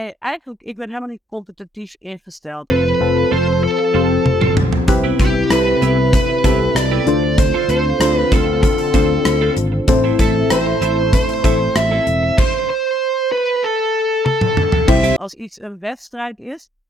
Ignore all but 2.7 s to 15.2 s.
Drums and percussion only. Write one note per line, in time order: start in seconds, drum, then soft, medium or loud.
4.26 high tom medium
4.41 mid tom medium
4.57 mid tom medium
4.73 floor tom medium
4.88 kick loud
4.88 closed hi-hat medium
5.19 kick medium
5.19 closed hi-hat medium
5.50 cross-stick loud
5.50 closed hi-hat medium
5.82 closed hi-hat medium
6.13 kick medium
6.13 closed hi-hat medium
6.44 kick medium
6.44 closed hi-hat medium
6.76 cross-stick loud
6.76 closed hi-hat medium
7.07 closed hi-hat medium
7.38 kick loud
7.38 closed hi-hat medium
7.69 closed hi-hat medium
8.01 cross-stick loud
8.01 closed hi-hat medium
8.32 kick loud
8.32 closed hi-hat medium
8.63 kick medium
8.63 closed hi-hat medium
8.78 closed hi-hat soft
8.94 kick medium
8.94 closed hi-hat medium
9.25 cross-stick loud
9.25 closed hi-hat medium
9.57 closed hi-hat medium
9.88 kick loud
9.88 closed hi-hat medium
10.19 kick medium
10.19 closed hi-hat medium
10.50 cross-stick loud
10.50 closed hi-hat medium
10.82 closed hi-hat medium
11.13 kick medium
11.13 closed hi-hat medium
11.29 closed hi-hat soft
11.44 kick medium
11.44 closed hi-hat medium
11.76 cross-stick loud
11.76 closed hi-hat medium
12.07 closed hi-hat medium
12.38 kick loud
12.38 crash medium
14.26 high tom medium
14.41 mid tom medium
14.57 mid tom medium
14.72 floor tom medium
14.88 kick loud
14.88 crash loud
15.04 closed hi-hat medium